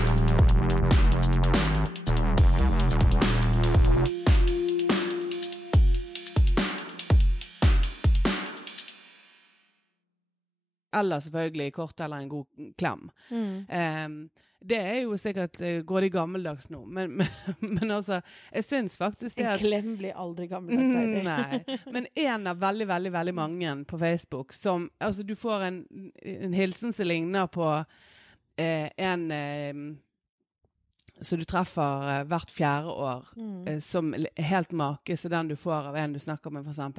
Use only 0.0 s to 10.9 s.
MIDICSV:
0, 0, Header, 1, 4, 480
1, 0, Start_track
1, 0, Key_signature, -4, "minor"
1, 0, Tempo, 419580
1, 800, Time_signature, 4, 2, 24, 8
1, 12479, End_track
2, 0, Start_track
2, 0, Title_t, "Ambient pad"
2, 0, Program_c, 0, 92
2, 0, Note_on_c, 0, 53, 88
2, 0, Note_on_c, 0, 56, 79
2, 0, Note_on_c, 0, 67, 92
2, 2699, Note_off_c, 0, 67, 0
2, 2719, Note_on_c, 0, 65, 98
2, 8434, Note_off_c, 0, 53, 0
2, 8434, Note_off_c, 0, 56, 0
2, 8458, Note_off_c, 0, 65, 0
2, 12479, End_track
3, 0, Start_track
3, 0, Title_t, "Wobble bass"
3, 0, Program_c, 1, 39
3, 0, Note_on_c, 1, 27, 94
3, 424, Note_off_c, 1, 27, 0
3, 444, Note_on_c, 1, 27, 96
3, 664, Note_off_c, 1, 27, 0
3, 684, Note_on_c, 1, 29, 99
3, 904, Note_off_c, 1, 29, 0
3, 924, Note_on_c, 1, 29, 97
3, 1262, Note_off_c, 1, 29, 0
3, 1280, Note_on_c, 1, 29, 96
3, 1742, Note_off_c, 1, 29, 0
3, 1760, Note_on_c, 1, 32, 99
3, 2104, Note_off_c, 1, 32, 0
3, 2364, Note_on_c, 1, 27, 92
3, 2701, Note_off_c, 1, 27, 0
3, 2720, Note_on_c, 1, 29, 102
3, 2941, Note_off_c, 1, 29, 0
3, 2959, Note_on_c, 1, 36, 98
3, 3063, Note_off_c, 1, 36, 0
3, 3082, Note_on_c, 1, 29, 100
3, 3303, Note_off_c, 1, 29, 0
3, 3322, Note_on_c, 1, 27, 95
3, 3543, Note_off_c, 1, 27, 0
3, 3562, Note_on_c, 1, 27, 99
3, 4263, Note_off_c, 1, 27, 0
3, 4283, Note_on_c, 1, 27, 96
3, 4504, Note_off_c, 1, 27, 0
3, 4522, Note_on_c, 1, 29, 100
3, 4621, Note_off_c, 1, 29, 0
3, 12479, End_track
4, 0, Start_track
4, 0, Title_t, "Drums"
4, 81, Note_on_c, 9, 42, 57
4, 195, Note_off_c, 9, 42, 0
4, 205, Note_on_c, 9, 42, 40
4, 319, Note_off_c, 9, 42, 0
4, 321, Note_on_c, 9, 42, 84
4, 435, Note_off_c, 9, 42, 0
4, 444, Note_on_c, 9, 36, 121
4, 558, Note_off_c, 9, 36, 0
4, 560, Note_on_c, 9, 42, 64
4, 674, Note_off_c, 9, 42, 0
4, 800, Note_on_c, 9, 42, 82
4, 914, Note_off_c, 9, 42, 0
4, 1039, Note_on_c, 9, 36, 107
4, 1040, Note_on_c, 9, 38, 65
4, 1040, Note_on_c, 9, 42, 52
4, 1154, Note_off_c, 9, 36, 0
4, 1154, Note_off_c, 9, 38, 0
4, 1154, Note_off_c, 9, 42, 0
4, 1280, Note_on_c, 9, 42, 78
4, 1394, Note_off_c, 9, 42, 0
4, 1403, Note_on_c, 9, 82, 63
4, 1518, Note_off_c, 9, 82, 0
4, 1519, Note_on_c, 9, 42, 54
4, 1634, Note_off_c, 9, 42, 0
4, 1643, Note_on_c, 9, 42, 82
4, 1758, Note_off_c, 9, 42, 0
4, 1759, Note_on_c, 9, 38, 125
4, 1873, Note_off_c, 9, 38, 0
4, 1883, Note_on_c, 9, 82, 62
4, 1998, Note_off_c, 9, 82, 0
4, 1999, Note_on_c, 9, 42, 55
4, 2113, Note_off_c, 9, 42, 0
4, 2124, Note_on_c, 9, 42, 37
4, 2238, Note_off_c, 9, 42, 0
4, 2239, Note_on_c, 9, 42, 80
4, 2353, Note_off_c, 9, 42, 0
4, 2363, Note_on_c, 9, 82, 62
4, 2478, Note_off_c, 9, 82, 0
4, 2479, Note_on_c, 9, 42, 63
4, 2594, Note_off_c, 9, 42, 0
4, 2719, Note_on_c, 9, 36, 116
4, 2719, Note_on_c, 9, 42, 78
4, 2719, Note_on_c, 9, 51, 64
4, 2834, Note_off_c, 9, 36, 0
4, 2834, Note_off_c, 9, 42, 0
4, 2834, Note_off_c, 9, 51, 0
4, 2959, Note_on_c, 9, 42, 49
4, 3074, Note_off_c, 9, 42, 0
4, 3199, Note_on_c, 9, 42, 76
4, 3199, Note_on_c, 9, 51, 43
4, 3314, Note_off_c, 9, 42, 0
4, 3314, Note_off_c, 9, 51, 0
4, 3324, Note_on_c, 9, 82, 66
4, 3438, Note_off_c, 9, 82, 0
4, 3439, Note_on_c, 9, 42, 54
4, 3440, Note_on_c, 9, 36, 66
4, 3554, Note_off_c, 9, 36, 0
4, 3554, Note_off_c, 9, 42, 0
4, 3563, Note_on_c, 9, 42, 81
4, 3678, Note_off_c, 9, 42, 0
4, 3679, Note_on_c, 9, 38, 127
4, 3679, Note_on_c, 9, 51, 65
4, 3794, Note_off_c, 9, 38, 0
4, 3794, Note_off_c, 9, 51, 0
4, 3919, Note_on_c, 9, 42, 50
4, 4034, Note_off_c, 9, 42, 0
4, 4043, Note_on_c, 9, 42, 37
4, 4158, Note_off_c, 9, 42, 0
4, 4160, Note_on_c, 9, 42, 82
4, 4160, Note_on_c, 9, 51, 47
4, 4274, Note_off_c, 9, 42, 0
4, 4274, Note_off_c, 9, 51, 0
4, 4284, Note_on_c, 9, 36, 111
4, 4398, Note_off_c, 9, 36, 0
4, 4399, Note_on_c, 9, 42, 60
4, 4514, Note_off_c, 9, 42, 0
4, 4640, Note_on_c, 9, 42, 80
4, 4640, Note_on_c, 9, 51, 66
4, 4754, Note_off_c, 9, 42, 0
4, 4754, Note_off_c, 9, 51, 0
4, 4880, Note_on_c, 9, 36, 102
4, 4880, Note_on_c, 9, 38, 58
4, 4880, Note_on_c, 9, 42, 49
4, 4994, Note_off_c, 9, 36, 0
4, 4994, Note_off_c, 9, 38, 0
4, 4994, Note_off_c, 9, 42, 0
4, 5120, Note_on_c, 9, 42, 73
4, 5120, Note_on_c, 9, 51, 44
4, 5234, Note_off_c, 9, 42, 0
4, 5234, Note_off_c, 9, 51, 0
4, 5360, Note_on_c, 9, 42, 53
4, 5474, Note_off_c, 9, 42, 0
4, 5483, Note_on_c, 9, 42, 82
4, 5598, Note_off_c, 9, 42, 0
4, 5599, Note_on_c, 9, 38, 121
4, 5599, Note_on_c, 9, 51, 66
4, 5714, Note_off_c, 9, 38, 0
4, 5714, Note_off_c, 9, 51, 0
4, 5724, Note_on_c, 9, 82, 69
4, 5838, Note_off_c, 9, 82, 0
4, 5840, Note_on_c, 9, 42, 53
4, 5955, Note_off_c, 9, 42, 0
4, 5964, Note_on_c, 9, 42, 36
4, 6078, Note_off_c, 9, 42, 0
4, 6080, Note_on_c, 9, 42, 78
4, 6080, Note_on_c, 9, 51, 49
4, 6194, Note_off_c, 9, 42, 0
4, 6194, Note_off_c, 9, 51, 0
4, 6203, Note_on_c, 9, 82, 67
4, 6318, Note_off_c, 9, 82, 0
4, 6320, Note_on_c, 9, 42, 58
4, 6434, Note_off_c, 9, 42, 0
4, 6560, Note_on_c, 9, 36, 114
4, 6560, Note_on_c, 9, 42, 81
4, 6560, Note_on_c, 9, 51, 71
4, 6674, Note_off_c, 9, 36, 0
4, 6675, Note_off_c, 9, 42, 0
4, 6675, Note_off_c, 9, 51, 0
4, 6801, Note_on_c, 9, 42, 50
4, 6915, Note_off_c, 9, 42, 0
4, 7040, Note_on_c, 9, 42, 81
4, 7040, Note_on_c, 9, 51, 48
4, 7155, Note_off_c, 9, 42, 0
4, 7155, Note_off_c, 9, 51, 0
4, 7164, Note_on_c, 9, 82, 68
4, 7278, Note_off_c, 9, 82, 0
4, 7280, Note_on_c, 9, 36, 60
4, 7280, Note_on_c, 9, 42, 56
4, 7394, Note_off_c, 9, 36, 0
4, 7394, Note_off_c, 9, 42, 0
4, 7404, Note_on_c, 9, 42, 84
4, 7518, Note_off_c, 9, 42, 0
4, 7520, Note_on_c, 9, 38, 118
4, 7520, Note_on_c, 9, 51, 70
4, 7635, Note_off_c, 9, 38, 0
4, 7635, Note_off_c, 9, 51, 0
4, 7760, Note_on_c, 9, 42, 53
4, 7874, Note_off_c, 9, 42, 0
4, 7884, Note_on_c, 9, 42, 38
4, 7999, Note_off_c, 9, 42, 0
4, 8000, Note_on_c, 9, 42, 81
4, 8000, Note_on_c, 9, 51, 49
4, 8115, Note_off_c, 9, 42, 0
4, 8115, Note_off_c, 9, 51, 0
4, 8124, Note_on_c, 9, 36, 106
4, 8238, Note_off_c, 9, 36, 0
4, 8240, Note_on_c, 9, 42, 61
4, 8355, Note_off_c, 9, 42, 0
4, 8481, Note_on_c, 9, 42, 84
4, 8481, Note_on_c, 9, 51, 72
4, 8595, Note_off_c, 9, 42, 0
4, 8595, Note_off_c, 9, 51, 0
4, 8720, Note_on_c, 9, 36, 104
4, 8720, Note_on_c, 9, 38, 57
4, 8720, Note_on_c, 9, 42, 55
4, 8835, Note_off_c, 9, 36, 0
4, 8835, Note_off_c, 9, 38, 0
4, 8835, Note_off_c, 9, 42, 0
4, 8961, Note_on_c, 9, 42, 80
4, 8961, Note_on_c, 9, 51, 50
4, 9075, Note_off_c, 9, 42, 0
4, 9075, Note_off_c, 9, 51, 0
4, 9200, Note_on_c, 9, 36, 62
4, 9201, Note_on_c, 9, 42, 57
4, 9314, Note_off_c, 9, 36, 0
4, 9315, Note_off_c, 9, 42, 0
4, 9325, Note_on_c, 9, 42, 88
4, 9439, Note_off_c, 9, 42, 0
4, 9441, Note_on_c, 9, 38, 119
4, 9441, Note_on_c, 9, 51, 71
4, 9555, Note_off_c, 9, 38, 0
4, 9555, Note_off_c, 9, 51, 0
4, 9565, Note_on_c, 9, 82, 67
4, 9679, Note_off_c, 9, 82, 0
4, 9681, Note_on_c, 9, 42, 56
4, 9795, Note_off_c, 9, 42, 0
4, 9805, Note_on_c, 9, 42, 39
4, 9919, Note_off_c, 9, 42, 0
4, 9920, Note_on_c, 9, 42, 85
4, 9920, Note_on_c, 9, 51, 51
4, 10034, Note_off_c, 9, 42, 0
4, 10034, Note_off_c, 9, 51, 0
4, 10044, Note_on_c, 9, 42, 39
4, 10044, Note_on_c, 9, 82, 68
4, 10158, Note_off_c, 9, 42, 0
4, 10158, Note_off_c, 9, 82, 0
4, 10160, Note_on_c, 9, 42, 64
4, 10274, Note_off_c, 9, 42, 0
4, 12479, End_track
0, 0, End_of_file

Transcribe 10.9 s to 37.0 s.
Eller selvfølgelig kort eller en god klem. Mm. Eh, det er jo sikkert eh, Går det gammeldags nå? Men, men, men, altså, jeg syns faktisk det at En klem blir aldri gammeldags. nei. Men en av veldig, veldig veldig mange på Facebook som Altså, du får en, en hilsen som ligner på eh, en eh, så du treffer uh, hvert fjerde år, mm. uh, som helt make som den du får av en du snakker med f.eks.